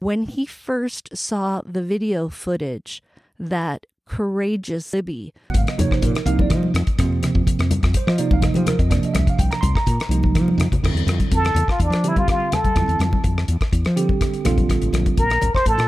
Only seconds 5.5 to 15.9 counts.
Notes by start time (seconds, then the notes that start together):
Already playing: C#3 F#3 B3 F#4
5.54 G#1 F5, kick, closed hi-hat
5.67 D#5, cross-stick, closed hi-hat
5.78 F2 C3 F3 A#3 D#4 C#5, closed hi-hat, high conga, low conga
5.91 C5, muted fretless electric bass stroke, kick, cross-stick
6.02 A#2 A#4, kick, closed hi-hat
6.15 cross-stick, closed hi-hat
6.26 C2 C3 F3 A#3 D#4 F5, closed hi-hat
6.39 D5, kick, high conga
6.50 F3 D#5, kick, cross-stick, closed hi-hat, low conga
6.63 high conga
6.74 F2, cross-stick, closed hi-hat
6.87 kick, closed hi-hat
6.98 F2 C3 F3 A#3 C4, kick, cross-stick, closed hi-hat
7.23 cross-stick, closed hi-hat, low conga
7.35 F2, kick
7.47 kick, closed hi-hat
7.59 F2, cross-stick, closed hi-hat
7.71 closed hi-hat, high conga, low conga
7.83 F2, kick, cross-stick, closed hi-hat
7.94 C5, kick, closed hi-hat
8.07 F3 D#5, cross-stick
8.18 C3 F3 A#3 D#4 D5, closed hi-hat
8.31 C2 F5, kick, high conga
8.42 D#5, muted fretless electric bass stroke, kick, cross-stick, closed hi-hat, low conga
8.54 F3 G4, closed hi-hat, high conga
8.66 A#4, cross-stick, closed hi-hat, low conga
8.79 F2 D#5, kick, closed hi-hat
8.89 C3 F3 A#3 D4 D5, kick, cross-stick, closed hi-hat
9.03 D#5, muted fretless electric bass stroke, closed hi-hat
9.14 C2 E5, cross-stick, closed hi-hat, high conga, low conga
9.27 F5, kick, closed hi-hat
9.38 C2 G5, kick, closed hi-hat
9.51 A#5, cross-stick, closed hi-hat
9.61 C2 C6, closed hi-hat, high conga, low conga
9.75 A#5, kick, cross-stick
9.87 A#2, kick, closed hi-hat
10.00 cross-stick, closed hi-hat
10.09 C2 C3 F3 A#3 D#4, closed hi-hat
10.23 kick, high conga
10.35 F3, kick, cross-stick, closed hi-hat, high conga
10.48 high conga
10.58 F2, cross-stick, closed hi-hat, low conga
10.72 kick, closed hi-hat, low conga
10.83 F2 D3 G3 C4 E4, kick, cross-stick, crash
10.94 E2, closed hi-hat
11.06 F2, cross-stick, closed hi-hat, high conga
11.20 kick, closed hi-hat, high conga
11.32 F2 A4, kick, closed hi-hat
11.45 cross-stick, closed hi-hat
11.54 E2, closed hi-hat, low conga
11.68 F4, muted fretless electric bass stroke, kick, cross-stick
11.79 E2 D4, kick, closed hi-hat
11.90 F3, cross-stick, closed hi-hat
12.04 D3 G3 C4 G4, closed hi-hat
12.08 E4
12.16 F4, kick, closed hi-hat, high conga
12.28 F4, kick, cross-stick, closed hi-hat
12.52 A4, cross-stick, closed hi-hat, high conga, low conga
12.64 muted fretless electric bass stroke, kick, closed hi-hat, high conga
12.75 F2 D3 G3 C4 E4, kick, cross-stick, closed hi-hat
12.88 E2, closed hi-hat
12.99 F2, cross-stick, closed hi-hat, high conga
13.13 kick, high conga
13.24 F2, kick, closed hi-hat
13.38 cross-stick
13.48 E2, closed hi-hat
13.61 muted fretless electric bass stroke, kick, cross-stick, closed hi-hat
13.72 E2, kick, closed hi-hat
13.85 F3, cross-stick, closed hi-hat
13.96 D3 G3 C4 G4, closed hi-hat
14.09 kick, high conga
14.21 kick, cross-stick, closed hi-hat
14.34 closed hi-hat
14.45 A#1 D3 G3 C4 F4, cross-stick, closed hi-hat, high conga, low conga
14.58 kick, closed hi-hat, high conga
14.69 kick, cross-stick, closed hi-hat
14.82 A1, closed hi-hat
14.93 A#1, cross-stick, closed hi-hat, high conga
15.06 kick, closed hi-hat, high conga
15.17 A#1 A#4, kick, closed hi-hat
15.30 cross-stick, closed hi-hat
15.42 A1, closed hi-hat, low conga
15.54 C5, muted fretless electric bass stroke, kick, cross-stick
15.65 A1 A4, kick, closed hi-hat
15.78 A#2, cross-stick, closed hi-hat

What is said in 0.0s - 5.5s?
When he first saw the video footage that courageous Libby